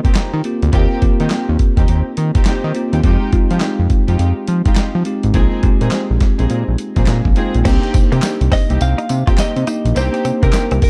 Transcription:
Already playing: tine electric piano A#3 C4 F4 G4 A#4
0.04 string section A#3 C4 D#4 G4, kick, closed hi-hat
0.15 snare, clap, closed hi-hat
0.33 analog synth bass D#3
0.44 tine electric piano A#3 C4 F4 G4, closed hi-hat
0.62 analog synth bass D2, closed hi-hat
0.73 analog synth bass D#2, string section A#3 C4 D#4 G4, tine electric piano A#3 C4 F4 A#4, kick, closed hi-hat
1.01 analog synth bass D#3, tine electric piano A#3 C4 F4 G4, kick, closed hi-hat
1.19 analog synth bass D#3, string section A#3 C4 D#4 G4, closed hi-hat
1.30 snare, clap, closed hi-hat
1.49 analog synth bass D#2
1.59 kick, closed hi-hat
1.77 analog synth bass D#2, string section A#3 C4 D#4 G4, kick, closed hi-hat
1.88 analog synth bass D#2, closed hi-hat
2.17 analog synth bass D#3, closed hi-hat
2.35 string section A#3 C4 D#4 G4, kick, closed hi-hat
2.45 string section A#3 C4 D#4 G4, snare, clap, closed hi-hat
2.64 analog synth bass D#3
2.75 tine electric piano A#3 C4 F4 G4, closed hi-hat
2.92 analog synth bass D#2, string section A#3 C4 D#4 G4, closed hi-hat
3.03 analog synth bass F2, string section G#3 D#4 F4 G4, tine electric piano G#3 C4 D#4 G4, kick, closed hi-hat
3.32 analog synth bass F3, tine electric piano G#3 C4 D#4 F4, kick, closed hi-hat
3.50 analog synth bass F3, string section G#3 D#4 F4 G4, closed hi-hat
3.60 snare, clap, closed hi-hat
3.79 analog synth bass F2
3.90 kick, closed hi-hat
4.08 analog synth bass F2, string section G#3 D#4 F4 G4, closed hi-hat
4.19 analog synth bass F2, closed hi-hat
4.47 analog synth bass F3, closed hi-hat
4.65 string section G#3 D#4 F4 G4, kick, closed hi-hat
4.76 snare, clap, closed hi-hat
4.95 analog synth bass F3
5.05 tine electric piano G#3 C4 D#4 G4, closed hi-hat
5.23 analog synth bass G#1, closed hi-hat
5.34 analog synth bass A#1, tine electric piano G#3 C4 D#4 F4, string section A#3 C4 D#4 G#4, kick, closed hi-hat
5.63 analog synth bass A#2, tine electric piano G#3 C4 D#4 G4, kick, closed hi-hat
5.81 analog synth bass A#2, string section A#3 C4 D#4 G#4, closed hi-hat
5.91 snare, clap, closed hi-hat
6.10 analog synth bass A#1
6.20 kick, snare, closed hi-hat
6.38 analog synth bass A#1, string section A#3 C4 D#4 G#4, closed hi-hat
6.50 analog synth bass A#2, closed hi-hat
6.68 analog synth bass A#1
6.78 closed hi-hat
6.96 analog synth bass A#1, string section A#3 C4 D#4 G#4, kick, closed hi-hat
7.06 analog synth bass A#2, tine electric piano F5, snare, clap, closed hi-hat
7.25 analog synth bass A#1, kick
7.36 tine electric piano G#3 C4 D#4 F4 G5, string section A#3 C4 D#4 G#4, closed hi-hat
7.54 analog synth bass A#1, closed hi-hat
7.65 analog synth bass C2, string section A#3 C4 D#4 G4, tine electric piano A#3 D4 D#4 G4, clean electric guitar C4, kick, closed hi-hat, crash, tambourine
7.83 closed hi-hat
7.94 analog synth bass C3, muted clean electric guitar stroke, kick, closed hi-hat, tambourine
8.11 analog synth bass C3, string section A#3 C4 D#4 G4, clean electric guitar A#3, closed hi-hat
8.22 snare, clap, closed hi-hat, tambourine
8.41 analog synth bass C2, closed hi-hat
8.52 clean electric guitar C4 D#5, kick, snare, open hi-hat
8.69 analog synth bass C2, string section A#3 C4 D#4 G4, closed hi-hat
8.81 analog synth bass C2, clean electric guitar F5, closed hi-hat, tambourine
8.98 clean electric guitar D#4, closed hi-hat
9.09 analog synth bass C3, muted clean electric guitar stroke, closed hi-hat, tambourine
9.27 string section A#3 C4 D#4 G4, clean electric guitar F4, kick, closed hi-hat
9.38 clean electric guitar D#5, snare, clap, closed hi-hat, tambourine
9.56 analog synth bass C3, closed hi-hat
9.67 tine electric piano A#3 D4 D#4 G4, clean electric guitar D#4, closed hi-hat, tambourine
9.85 analog synth bass A#1, closed hi-hat
9.95 analog synth bass C2, string section A#3 C4 D#4 G4, tine electric piano A#3 D4 D#4 G4, clean electric guitar C5, closed hi-hat, tambourine
10.14 muted clean electric guitar stroke, closed hi-hat
10.25 analog synth bass C3, clean electric guitar C4, closed hi-hat, tambourine
10.42 analog synth bass C3, string section A#3 C4 D#4 G4, clean electric guitar A#3 A#4, kick, closed hi-hat
10.53 snare, clap, closed hi-hat, tambourine
10.71 analog synth bass C2, clean electric guitar C4, closed hi-hat
10.82 clean electric guitar A#4, muted clean electric guitar stroke, kick, open hi-hat

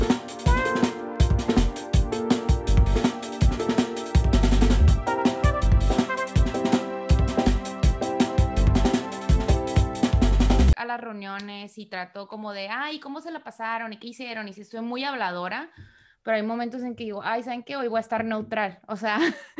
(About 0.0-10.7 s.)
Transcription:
Already playing: analog synth pad A#3 D4 F4 G4
0.01 grand piano A#3 F4 A4, snare
0.10 snare, closed hi-hat
0.28 closed hi-hat
0.39 closed hi-hat
0.46 sub bass G1, muted trumpet C5, kick, closed hi-hat
0.56 snare
0.65 grand piano A#3 F4 A4, closed hi-hat
0.75 snare
0.83 snare, closed hi-hat
1.20 kick, closed hi-hat
1.30 kick
1.38 snare, closed hi-hat
1.48 grand piano A#3 F4 A4, snare
1.56 sub bass F1, snare, closed hi-hat
1.76 closed hi-hat
1.93 sub bass G1, analog synth pad E5, kick, closed hi-hat
2.12 grand piano A#3 F4 A4, closed hi-hat
2.30 snare, closed hi-hat
2.49 kick, closed hi-hat
2.67 sub bass G1, closed hi-hat
2.77 kick
2.86 sub bass G1, open hi-hat
2.95 grand piano A#3 F4 A4, snare
3.04 snare, closed hi-hat
3.23 closed hi-hat
3.32 closed hi-hat
3.41 sub bass G1, kick, closed hi-hat
3.51 snare
3.59 grand piano A#3 F4 A4, closed hi-hat
3.68 snare
3.78 snare, closed hi-hat
3.97 closed hi-hat
4.06 closed hi-hat
4.15 kick, closed hi-hat
4.24 kick
4.33 sub bass G1, snare, closed hi-hat
4.43 snare, closed hi-hat
4.51 snare, closed hi-hat
4.61 grand piano A#3 F4 A4, snare, closed hi-hat
4.70 snare, closed hi-hat
4.80 sub bass D2
4.88 sub bass G1, analog synth pad G3 C4, kick, closed hi-hat
5.06 grand piano C4 E4 G4, muted trumpet A#4, closed hi-hat
5.17 muted trumpet A#4
5.25 snare, closed hi-hat
5.43 muted trumpet D5, kick, closed hi-hat
5.53 muted trumpet D5
5.62 sub bass G1, closed hi-hat
5.72 kick
5.80 sub bass G1, open hi-hat
5.90 grand piano C4 E4 G4, snare
5.98 snare, closed hi-hat
6.09 muted trumpet C5
6.17 muted trumpet C5, closed hi-hat
6.27 closed hi-hat
6.36 sub bass G1, kick, closed hi-hat
6.45 snare
6.54 grand piano C4 E4 G4, closed hi-hat
6.64 snare
6.72 snare, closed hi-hat
7.09 kick, closed hi-hat
7.19 kick
7.28 snare, closed hi-hat
7.37 grand piano C4 E4 G4, snare
7.46 sub bass G1, snare, closed hi-hat
7.65 closed hi-hat
7.83 sub bass G1, analog synth pad A4, kick, closed hi-hat
8.01 grand piano C4 E4 G4, closed hi-hat
8.20 snare, closed hi-hat
8.38 kick, closed hi-hat
8.56 sub bass G1, closed hi-hat
8.67 kick
8.75 sub bass G1, snare, closed hi-hat
8.84 grand piano C4 E4 G4, snare, closed hi-hat
8.93 snare, closed hi-hat
9.12 closed hi-hat
9.21 closed hi-hat
9.29 sub bass G1, kick, closed hi-hat
9.39 snare
9.48 grand piano C4 E4 G4, kick, closed hi-hat
9.67 closed hi-hat
9.76 kick, closed hi-hat
9.95 closed hi-hat
10.03 snare, closed hi-hat
10.13 kick
10.21 sub bass G1, snare, closed hi-hat
10.31 snare
10.40 snare, closed hi-hat
10.50 grand piano C4 E4 G4, snare, closed hi-hat
10.59 sub bass C2, snare, closed hi-hat
10.68 sub bass D2, kick, closed hi-hat

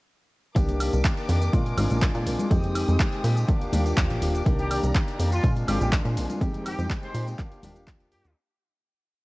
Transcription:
0.55 analog synth bass C2, clean electric guitar D#3 A#3 D4 G4, tine electric piano D#3 A#3 D4 G4, violin section A#4 D6, kick, closed hi-hat, tambourine, shaker
0.68 closed hi-hat, tambourine, low conga
0.79 clean electric guitar D#3 A#3 D4 G4, open hi-hat, high woodblock, shaker
0.93 analog synth bass C2, closed hi-hat, tambourine, shaker
1.04 clean electric guitar D#3 A#3 D4 G4, kick, clap, closed hi-hat, shaker
1.17 closed hi-hat, tambourine
1.28 analog synth bass F2, clean electric guitar D#3 A#3 D4 G4, open hi-hat, shaker
1.41 clean electric guitar A#3 D4 G4, closed hi-hat, tambourine, shaker
1.53 analog synth bass A#2, clean electric guitar F3 G#3 D4 F4, tine electric piano G#3 C4 D4 F4, violin section G#5, kick, closed hi-hat, tambourine, shaker
1.65 clean electric guitar G#3 D4 F4, closed hi-hat, tambourine
1.77 analog synth bass G#1, clean electric guitar F3 G#3 D4 F4, open hi-hat, high conga, high woodblock, shaker
1.90 analog synth bass A#1, clean electric guitar G#3 D4 F4, closed hi-hat, tambourine, low conga, shaker
2.01 clean electric guitar F3 G#3 F4, kick, clap, closed hi-hat, tambourine, shaker
2.15 analog synth bass A#2, closed hi-hat, tambourine
2.26 analog synth bass A#1, open hi-hat, low conga, shaker
2.39 clean electric guitar G#3 D4 F4, closed hi-hat, tambourine, high conga, shaker
2.50 analog synth bass F2, clean electric guitar D#3 G#3 C4 G4, tine electric piano G#3 C4 D#4 G4, violin section G#3 G5 D#6, kick, closed hi-hat, tambourine, shaker
2.64 closed hi-hat, tambourine, low conga
2.75 clean electric guitar D#3 G#3 C4 G4, open hi-hat, high woodblock, shaker
2.88 analog synth bass F2, closed hi-hat, tambourine, high conga, shaker
2.99 clean electric guitar D#3 G#3 C4 G4, kick, clap, closed hi-hat, tambourine, shaker
3.12 closed hi-hat, tambourine
3.23 analog synth bass A#2, clean electric guitar D#3 G#3 C4 G4, open hi-hat, shaker
3.36 clean electric guitar G#3 C4 G4, closed hi-hat, tambourine, shaker
3.48 clean electric guitar F3 A#3 D4 G4, tine electric piano A#3 D4 F4 G4, violin section G4 F5 D6, kick, closed hi-hat, tambourine, shaker
3.61 analog synth bass D#2, clean electric guitar A#3 D4 G4, closed hi-hat, tambourine
3.72 analog synth bass D#2, clean electric guitar F3 A#3 D4 G4, open hi-hat, high conga, shaker
3.85 clean electric guitar A#3 D4 G4, closed hi-hat, tambourine, shaker
3.97 analog synth bass D#2, clean electric guitar F3 G4, kick, clap, closed hi-hat, shaker
4.10 analog synth bass A#1, closed hi-hat, tambourine
4.22 analog synth bass D#1, open hi-hat, shaker
4.34 clean electric guitar A#3 D4 G4, closed hi-hat, tambourine, shaker
4.45 analog synth bass C2, clean electric guitar D#3 A#3 D4 G4, tine electric piano D#3 A#3 D4 G4, violin section D5 A#5, kick, closed hi-hat, tambourine, shaker
4.58 horn section G4, closed hi-hat, tambourine, low conga
4.70 clean electric guitar D#3 A#3 D4 G4, open hi-hat, high woodblock, shaker
4.83 analog synth bass C2, closed hi-hat, tambourine, shaker
4.94 clean electric guitar A#3 D4 G4, kick, clap, closed hi-hat, tambourine, shaker
5.08 closed hi-hat, tambourine
5.19 analog synth bass F2, clean electric guitar D#3 A#3 D4 G4, open hi-hat, shaker
5.31 clean electric guitar A#3 D4 G4, horn section F4, closed hi-hat, tambourine, shaker
5.43 analog synth bass A#2, clean electric guitar F3 G#3 D4 F4, tine electric piano G#3 C4 D4 F4, violin section D4 A#4 G#5, kick, closed hi-hat, tambourine, shaker
5.56 clean electric guitar G#3 D4 F4, closed hi-hat, tambourine
5.67 analog synth bass G#1, clean electric guitar F3 G#3 D4 F4, horn section G4, open hi-hat, high conga, high woodblock, shaker
5.80 analog synth bass A#1, clean electric guitar G#3 D4 F4, horn section G4, closed hi-hat, tambourine, low conga, shaker
5.92 clean electric guitar F3 D4 F4, kick, clap, closed hi-hat, tambourine, shaker
6.05 analog synth bass A#2, closed hi-hat, tambourine
6.17 analog synth bass A#1, open hi-hat, low conga, shaker
6.29 clean electric guitar G#3 D4 F4, closed hi-hat, tambourine, high conga, shaker
6.41 analog synth bass F2, clean electric guitar D#3 G#3 C4 G4, tine electric piano G#3 C4 D#4 G4, violin section G#3 D#4 G5, kick, closed hi-hat, tambourine, shaker
6.54 closed hi-hat, tambourine, low conga
6.65 clean electric guitar D#3 G#3 C4 G4, horn section G4, open hi-hat, high woodblock, shaker
6.78 analog synth bass F2, closed hi-hat, tambourine, high conga, shaker
6.89 clean electric guitar D#3 G#3 C4 G4, kick, clap, closed hi-hat, shaker
7.02 horn section C5, closed hi-hat, tambourine
7.14 analog synth bass A#2, clean electric guitar D#3 G#3 C4 G4, open hi-hat, shaker
7.26 clean electric guitar G#3 C4 G4, closed hi-hat, tambourine, shaker
7.38 clean electric guitar F3 D4 G4, tine electric piano A#3 D4 F4 G4, violin section D4 G4 F5, kick, clap, closed hi-hat, shaker
7.51 analog synth bass D#1, clean electric guitar A#3 D4 G4, closed hi-hat, tambourine
7.62 analog synth bass D#1, clean electric guitar F3 A#3 D4 G4, open hi-hat, high conga, shaker
7.75 clean electric guitar A#3 D4 G4, closed hi-hat, tambourine, shaker
7.87 clean electric guitar F3 G4, kick, clap, closed hi-hat, shaker
8.00 closed hi-hat, tambourine
8.12 analog synth bass G2, horn section G4, open hi-hat, shaker
8.24 analog synth bass D#2, clean electric guitar A#3 D4 G4, closed hi-hat, tambourine, shaker

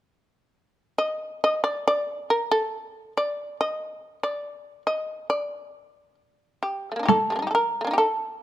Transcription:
0.98 shamisen D#5
1.44 shamisen D#5
1.64 shamisen D5
1.88 shamisen D5
2.30 shamisen A#4
2.51 shamisen A4
3.17 shamisen D5
3.61 shamisen D#5
4.23 shamisen D5
4.87 shamisen D#5
5.30 shamisen D5
6.63 shamisen G4
6.92 shamisen A3
6.96 shamisen A#3 D4
7.03 shamisen D#4 G4
7.08 shamisen A4, taiko rim, taiko high
7.30 shamisen G3 A3
7.36 shamisen A#3 D4
7.42 shamisen D#4
7.47 shamisen G4 A4
7.55 shamisen A#4
7.81 shamisen A3 A#3
7.87 shamisen D4 D#4
7.93 shamisen G4
7.98 shamisen A4

